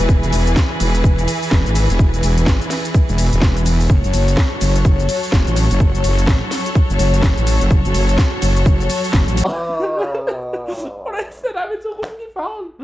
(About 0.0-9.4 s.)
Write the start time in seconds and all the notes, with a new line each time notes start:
Already playing: E3 E4 G#4 B4
0.09 E1, kick, shaker
0.23 E1, closed hi-hat, shaker
0.33 E1, open hi-hat, ride, shaker
0.47 closed hi-hat, shaker
0.56 kick, snare, shaker
0.80 E1, open hi-hat, ride, shaker
0.95 closed hi-hat, shaker
1.04 E1, kick, shaker
1.18 closed hi-hat, shaker
1.28 open hi-hat, ride, shaker
1.42 open hi-hat, shaker
1.51 E1, kick, snare, shaker
1.66 G#1, closed hi-hat, shaker
1.75 open hi-hat, ride, shaker
1.90 E1, closed hi-hat, shaker
1.99 kick, shaker
2.14 closed hi-hat, shaker
2.23 E1, open hi-hat, ride, shaker
2.38 closed hi-hat, shaker
2.46 G#1, kick, snare, shaker
2.61 closed hi-hat, shaker
2.70 snare, open hi-hat, ride, shaker
2.85 closed hi-hat, shaker
2.94 kick, shaker
3.09 E1, closed hi-hat, shaker
3.18 open hi-hat, ride, shaker
3.33 E1, closed hi-hat, shaker
3.42 E1, kick, snare, shaker
3.57 closed hi-hat, shaker
3.66 open hi-hat, ride, shaker
3.80 open hi-hat, shaker
3.90 F#1 F#3 F#4 A4 C#5, kick, shaker
4.04 F#1, closed hi-hat, shaker
4.13 F#1, open hi-hat, ride, shaker
4.28 closed hi-hat, shaker
4.37 kick, snare, shaker
4.61 F#1, open hi-hat, ride, shaker
4.76 closed hi-hat, shaker
4.85 F#1, kick, shaker
4.99 closed hi-hat, shaker
5.09 open hi-hat, ride, shaker
5.23 open hi-hat, shaker
5.32 F#1, kick, snare, shaker
5.47 A1, closed hi-hat, shaker
5.56 open hi-hat, ride, shaker
5.71 F#1, closed hi-hat, shaker
5.80 kick, shaker
5.95 closed hi-hat, shaker
6.04 F#1, open hi-hat, ride, shaker
6.19 closed hi-hat, shaker
6.27 A1, kick, snare, shaker
6.51 snare, open hi-hat, ride, shaker
6.66 closed hi-hat, shaker
6.75 kick, shaker
6.90 F#1, closed hi-hat, shaker
6.99 F#1, open hi-hat, ride, shaker
7.14 closed hi-hat, shaker
7.23 F#1, kick, snare, shaker
7.37 A1, closed hi-hat, shaker
7.47 open hi-hat, ride, shaker
7.61 F#1, closed hi-hat, shaker
7.71 F#1, kick, shaker
7.85 F#1, closed hi-hat, shaker
7.94 F#1, open hi-hat, ride, shaker
8.09 closed hi-hat, shaker
8.18 kick, snare, shaker
8.42 F#1, open hi-hat, ride, shaker
8.57 closed hi-hat, shaker
8.66 F#1, kick, shaker
8.80 closed hi-hat, shaker
8.90 open hi-hat, ride, shaker
9.04 open hi-hat, shaker
9.13 F#1, kick, snare, shaker
9.28 A1, closed hi-hat, shaker
9.37 open hi-hat, ride, shaker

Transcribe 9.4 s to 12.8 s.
Oh, Und dann ist er damit so rumgefahren.